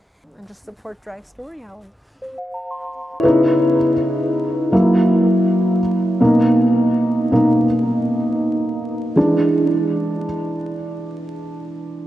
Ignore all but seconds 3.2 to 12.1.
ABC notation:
X:1
M:4/4
L:1/8
Q:"Swing 16ths" 1/4=81
K:Bdor
V:1 name="Felt piano"
[^DB]2 z6 | z8 | z8 |]
V:2 name="Felt piano"
[C,B,E] z3 [F,^A,E]3 z | [B,,^A,^D]3 [B,,A,D] z4 | [E,G,D]3 z4 z |]